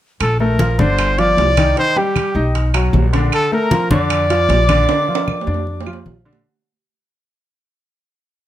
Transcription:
0.20 A#1 A4 A5, high conga, high timbale, claves
0.40 A3 A4 A#4 A#5, high conga
0.59 F3 F4, high conga, high timbale
0.79 G1 D3 D4 C5 C6, high conga
0.99 high conga, high timbale, claves
1.18 F3 F4 D5 D6, high conga, high timbale
1.37 C2, high conga, high timbale, low timbale
1.57 D#3 D#4, high conga, high timbale, claves
1.77 D#3 D#4 C5 C6, high conga, high timbale
1.96 G3 G4 G5, high conga
2.16 high conga, high timbale, claves
2.35 B1 D#4 D#5, high conga
2.55 high conga, high timbale
2.74 F#3 F#4, high conga, high timbale, claves
2.93 A#1, high conga, low timbale
3.13 D3 D4, high conga, high timbale
3.32 A4 A5, high conga, high timbale, claves
3.52 A3 A4 A#4 A#5, high conga
3.71 F3 F4, high conga, high timbale
3.90 F2 D3 D4 D5 D6, high conga
4.10 high conga, high timbale, claves
4.30 F3 F4, high conga, high timbale
4.49 A#1, high conga, high timbale, low timbale
4.69 D3 D4, high conga, high timbale, claves
4.88 D3 D4, high conga, high timbale
5.08 F3 F4, high conga
5.15 high timbale
5.28 high conga, claves
5.41 low timbale
5.47 F2 D4 D5, high conga
5.54 low timbale
5.67 high conga
5.80 low timbale
5.86 F3 F4, high conga, claves
5.93 low timbale
6.05 A#1, high conga, low timbale
6.25 D3 D4, high conga
6.33 low timbale

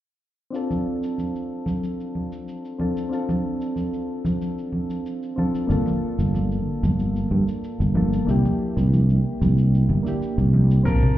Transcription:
0.50 C4 D4 F4
0.54 A4, cabasa
0.71 high conga, cabasa
1.03 cabasa
1.18 high conga, cabasa
1.36 cabasa
1.66 high conga, cabasa
1.83 cabasa
2.00 cabasa
2.15 high conga
2.32 cabasa
2.48 cabasa
2.65 cabasa
2.78 C4 D4 F4 A4, high conga
2.97 cabasa
3.09 C4 D4 F4, cabasa
3.14 A4
3.29 high conga, cabasa
3.61 cabasa
3.76 high conga, cabasa
3.93 cabasa
4.25 high conga, cabasa
4.42 cabasa
4.58 cabasa
4.72 high conga
4.90 cabasa
5.06 cabasa
5.23 cabasa
5.36 C4 D4 F4 A4, high conga
5.55 cabasa
5.67 G1 A#3 D4 F4, cabasa
5.72 A4
5.86 high conga, cabasa
6.19 G1, cabasa
6.34 high conga, cabasa
6.51 cabasa
6.83 G1, high conga, cabasa
6.99 cabasa
7.16 cabasa
7.31 G2, high conga
7.48 cabasa
7.64 cabasa
7.80 G1, cabasa
7.94 A#3 D4 F4 A4, high conga
8.13 cabasa
8.25 C2 A#3 D4 E4, cabasa
8.30 G4
8.45 high conga, cabasa
8.77 C2, cabasa
8.93 high conga, cabasa
9.10 cabasa
9.41 C2, high conga, cabasa
9.58 cabasa
9.74 cabasa
9.89 G1, high conga
10.03 A#3 D4 E4, cabasa
10.08 G4
10.22 cabasa
10.38 C2, cabasa
10.54 high conga
10.71 cabasa
10.83 A#1 C4 D4 F4 A#4, kick, crash, cabasa
10.88 A5
11.03 low conga, cabasa

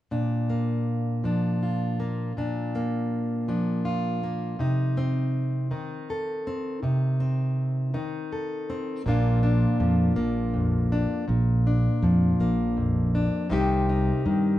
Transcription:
0.11 A#2 D4
0.50 A#3
1.24 F3 D4
1.63 F4
2.00 A#3
2.37 A#2 D4
2.75 A#3
3.48 F3 D4
3.85 F4
4.23 A#3
4.59 C3 D#4
4.97 C4
5.71 D#3 D#4
6.10 A4
6.47 C4
6.83 C3 D#4
7.20 C4
7.94 D#3 D#4
8.32 A4
8.70 C4
9.06 A#1 A#2 F3 A#3 D4 F4
9.43 D4
9.80 F2 F3
10.16 A#1 A#3
10.54 F2
10.92 D4
11.28 A#1 A#2
11.67 D4
12.02 F2 F3
12.40 A#1 A#3
12.77 F2
13.15 D4
13.49 C2 C3 D#3 C4 D#4 G4
13.89 D#4
14.26 G2 D#3

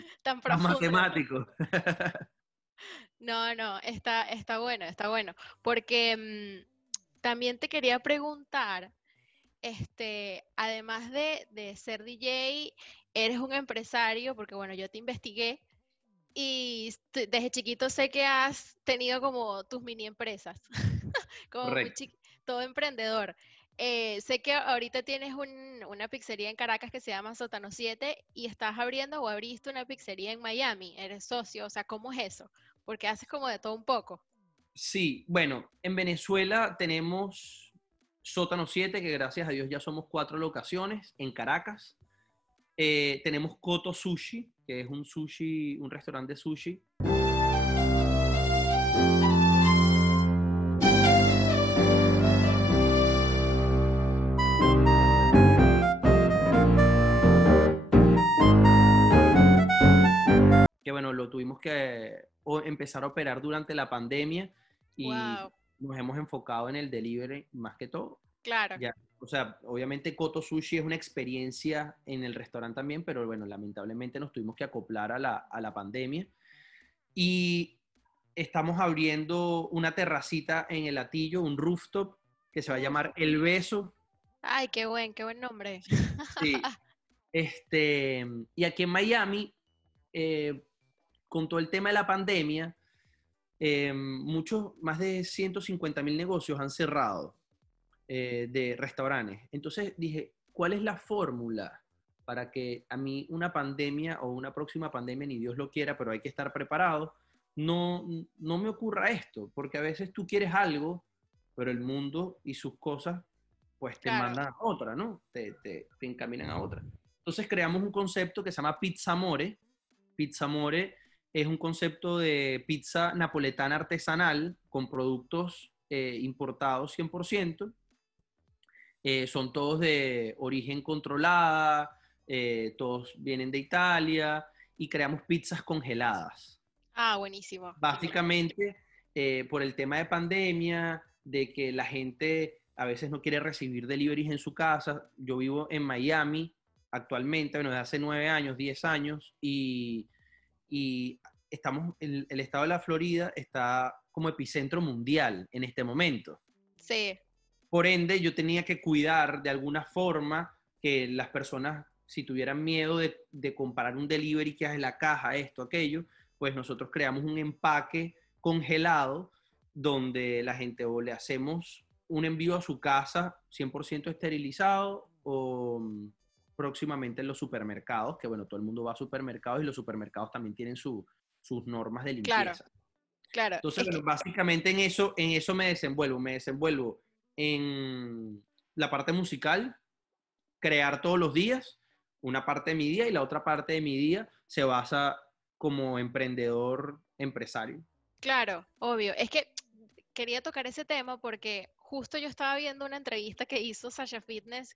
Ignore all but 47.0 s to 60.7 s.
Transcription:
47.04 C2 C3 E3 G3 C4 A5
47.08 G4
47.53 G5
47.78 F5
48.01 E5
48.35 F5
48.72 G5
48.94 F2 F3 A3 C4 G4
49.23 B5
49.31 A5
49.66 C6
50.81 G1 G2 E3 G3 C4 G5
50.85 G4
51.06 F5
51.29 E5
51.53 D5
51.75 G1 G2 F3 B3 D4 G4
52.23 E5
52.47 D5
52.68 C2 C3 E3 C4 D4 G4
54.38 B5
54.59 C2 C3 D#3 G3 C4 C6
54.63 G4
54.86 A#5
55.32 G1 G2 D#3 G3 C4 G4 G#5
55.56 C2 C3 F3 A3 F4 G5
55.82 F5
56.03 C2 C3 F3 A3 F4 D#5
56.28 G#1 D#5
56.34 G1
56.41 G#1
56.46 A1
56.50 A#1 A#2 D3 F3 A#3 F4 F5
56.77 D5
57.22 F1 F2 D3 F3 A#3 F4
57.45 D#2 D#3 G3 A#3 G4
57.92 A#1 A#2 D#3 G3 A#3 G4
58.17 A#5
58.37 G#1 G#2 D#3 G#3 C4 C6
58.42 G#4
58.65 A#5
59.10 D#1 D#2 D#3 G#3 C4 G#4 G#5
59.33 F#1 F#2 D3 F#3 A3 C4 F#4 F#5
59.56 E5 F#5
59.69 F#5
59.80 F#1 F#2 D3 F#3 A3 C4 F#4
60.04 A5
60.25 G1 G2 D3 G3 B3 G5
60.29 G4
60.51 F5

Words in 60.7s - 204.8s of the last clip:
que bueno, lo tuvimos que empezar a operar durante la pandemia y nos hemos enfocado en el delivery más que todo. Claro. o sea, obviamente Koto Sushi es una experiencia en el restaurante también, pero bueno, lamentablemente nos tuvimos que acoplar a la, a la pandemia. Y estamos abriendo una terracita en el Atillo, un rooftop, que se va a llamar El Beso. Ay, qué buen, qué buen nombre. Sí. Este, y aquí en Miami, eh, con todo el tema de la pandemia, eh, muchos, más de 150 mil negocios han cerrado eh, de restaurantes. Entonces dije, ¿cuál es la fórmula para que a mí una pandemia o una próxima pandemia, ni Dios lo quiera, pero hay que estar preparado, no, no me ocurra esto? Porque a veces tú quieres algo, pero el mundo y sus cosas pues te mandan a otra, ¿no? Te, te, te, encaminan a otra. Entonces creamos un concepto que se llama Pizza More. Pizza More es un concepto de pizza napoletana artesanal con productos eh, importados 100%. Eh, son todos de origen controlada, eh, todos vienen de Italia y creamos pizzas congeladas. Ah, buenísimo. Básicamente, eh, por el tema de pandemia, de que la gente a veces no quiere recibir deliveries en su casa. Yo vivo en Miami actualmente, bueno, desde hace nueve años, diez años, y, y estamos, el, el estado de la Florida está como epicentro mundial en este momento. Sí. Por ende, yo tenía que cuidar de alguna forma que las personas, si tuvieran miedo de, de comparar un delivery que hace la caja, esto, aquello, pues nosotros creamos un empaque congelado donde la gente o le hacemos un envío a su casa 100% esterilizado o mm, próximamente en los supermercados, que bueno, todo el mundo va a supermercados y los supermercados también tienen su, sus normas de limpieza. Claro, claro. Entonces, bueno, básicamente en eso, en eso me desenvuelvo, me desenvuelvo en la parte musical, crear todos los días, una parte de mi día y la otra parte de mi día se basa como emprendedor, empresario. Claro, obvio. Es que quería tocar ese tema porque justo yo estaba viendo una entrevista que hizo Sasha Fitness